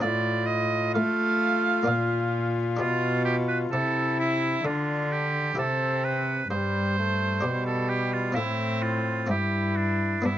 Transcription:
0.00 cello A2, harpsichord A2 C4 D#4 F4, oboe D5
0.05 trumpet F4
0.47 oboe D#5
0.95 cello A3, harpsichord A3, oboe F5
1.83 harpsichord A#3 D4 F4
1.88 harpsichord A#2, cello A#2
2.77 harpsichord B2 D4 G4, cello B2, oboe F4
3.25 oboe G4
3.48 oboe B4
3.72 cello C3, harpsichord C3, trumpet E4, oboe A4
4.20 oboe E4
4.65 harpsichord D3, cello D3, trumpet D4, oboe F4
5.12 oboe G4
5.55 harpsichord C3 E4 G4, cello C3, trumpet C4, oboe A4
6.05 oboe B4
6.50 cello G2, harpsichord G2, trumpet G3, oboe C5
6.98 trumpet A3
7.41 cello B2, harpsichord B2 D4 G4
7.47 trumpet G3
7.66 oboe A4
7.90 oboe G4
8.13 oboe F4
8.33 cello A2, harpsichord C4 F4, oboe E4
8.37 harpsichord A2, trumpet C4
8.83 oboe F4
9.27 harpsichord G2 C4 E4, cello G2
9.31 trumpet E4, oboe G4
9.77 oboe D4
10.22 cello G2, harpsichord G2 B3 D4, oboe E4
10.27 trumpet B3

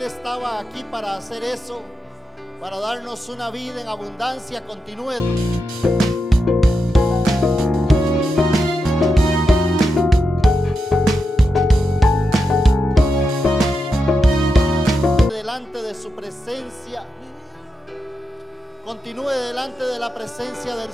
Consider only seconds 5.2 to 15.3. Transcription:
Already playing: picked electric bass A#1, felt piano A#2 F4 A#4 C5
5.20 open hi-hat
5.37 hi-hat pedal, open hi-hat
5.53 hi-hat pedal
5.69 hi-hat pedal, open hi-hat
5.83 picked electric bass A#1, felt piano F4 A#4 C5
6.00 snare, clap, hi-hat pedal, open hi-hat
6.32 picked electric bass A#1, kick, hi-hat pedal, open hi-hat
6.47 felt piano F4 A#4 C5
6.63 picked electric bass A#1, kick, hi-hat pedal, open hi-hat
6.95 picked electric bass A#1, felt piano F4 A#4 C5 G#5, kick, hi-hat pedal, open hi-hat
7.11 felt piano F#5
7.26 picked electric bass C2, felt piano F5, snare, clap, hi-hat pedal, open hi-hat
7.42 felt piano F4 A#4 D#5
7.58 picked electric bass D2, hi-hat pedal, open hi-hat
7.74 open hi-hat
7.90 picked electric bass D#2, felt piano D#3 F4 F#4 D#5, violin section C#4 C#5, kick, hi-hat pedal, open hi-hat
8.06 hi-hat pedal
8.22 hi-hat pedal, open hi-hat
8.38 picked electric bass D#2, violin section D#4 D#5, felt piano F4 F#4 D#5
8.53 violin section F4 F5, snare, clap, hi-hat pedal, open hi-hat
8.85 picked electric bass D#2, violin section C#4 C#5, hi-hat pedal, open hi-hat
9.01 felt piano F4 F#4 D#5, snare
9.17 picked electric bass D#2, violin section D#4 D#5, kick, hi-hat pedal, open hi-hat
9.48 picked electric bass F2, violin section D#4 D#5, felt piano F4 F#4 D#5, kick, hi-hat pedal, open hi-hat
9.65 open hi-hat
9.80 picked electric bass D#2, snare, clap, hi-hat pedal, open hi-hat
9.96 felt piano F4 F#4 F5, hi-hat pedal
10.12 picked electric bass F1, kick, hi-hat pedal, open hi-hat
10.43 picked electric bass F#1, felt piano G#4 A4 F#5, kick, hi-hat pedal, open hi-hat
10.76 hi-hat pedal, open hi-hat
10.91 picked electric bass F#1, felt piano G#4 A4 F#5
11.07 snare, clap, hi-hat pedal, open hi-hat
11.39 picked electric bass F#1, kick, hi-hat pedal, open hi-hat
11.55 felt piano G#4 A4 F#5, snare
11.70 picked electric bass F#1, kick, hi-hat pedal, open hi-hat
12.02 picked electric bass G#1, felt piano A4 G#5 A5, kick, hi-hat pedal, open hi-hat
12.33 picked electric bass F#1, snare, clap, hi-hat pedal, open hi-hat
12.50 felt piano G#4 A4 F#5
12.65 picked electric bass C2, kick, hi-hat pedal, open hi-hat
12.97 picked electric bass C#2, felt piano C#3 F4 C#5 D#5, violin section C#4 C#5, kick, hi-hat pedal, open hi-hat
13.29 hi-hat pedal, open hi-hat
13.44 picked electric bass C#2, violin section D#4 D#5, felt piano F4 C#5 D#5
13.60 violin section F4 F5, snare, clap, hi-hat pedal, open hi-hat
13.92 picked electric bass C#2, violin section C#4 C#5, hi-hat pedal, open hi-hat
14.08 felt piano F4 C#5 D#5
14.24 picked electric bass C#2, violin section D#4 D#5, kick, hi-hat pedal, open hi-hat
14.55 picked electric bass D#2, violin section D#4 D#5, felt piano F4 C#5 D#5, kick, hi-hat pedal, open hi-hat
14.86 picked electric bass C#2, snare, clap, hi-hat pedal, open hi-hat
15.03 felt piano F4 C#5 F5
15.19 picked electric bass A#1, felt piano A#2 F4 A#4 C5, kick, hi-hat pedal, open hi-hat

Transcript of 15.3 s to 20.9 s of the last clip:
delante de su presencia. Continúe delante de la presencia del